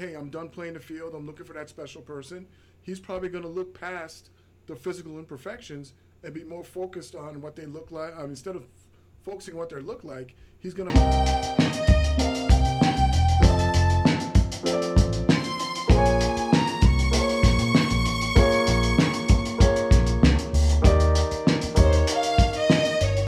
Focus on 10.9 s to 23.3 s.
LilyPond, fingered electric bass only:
\new Staff \with { instrumentName = "Fingered electric bass" } { \clef bass \time 4/4 \key bes \mixolydian \tempo 4 = 97 c,8. r8. d,8. r16 c,16 c16 r16 c,16 fes,,8 | f,,8 f,,8 r4. a,,8 r4 | bes,,8. r8. c,8. r16 bes,,16 bes,16 r16 bes,,16 a,,8 | r8 bes,,8 r4. bes,,8 des,16 r16 d,8 |
ees,8. r8. ees,8 r4. g,,8 | }